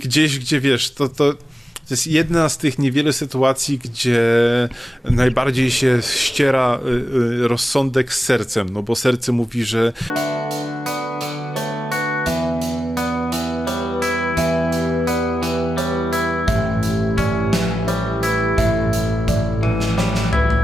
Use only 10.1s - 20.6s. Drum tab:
HH |x-x-x-x-x-x-|x-x-x-x-x-x-|x-x-x-x-x-x-|x-x-x-x-x-x-|
SD |------------|------------|------------|------o-----|
T1 |------------|------------|------------|------------|
FT |------------|------------|------------|------------|
BD |------------|------------|------------|o---o-------|

HH |x-x-x-------|
SD |-------ooo--|
T1 |------o-----|
FT |----------oo|
BD |o---o-------|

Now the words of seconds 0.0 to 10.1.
gdzieś, gdzie wiesz, to, to to jest jedna z tych niewielu sytuacji, gdzie najbardziej się ściera y, y, rozsądek z sercem, no bo serce mówi, że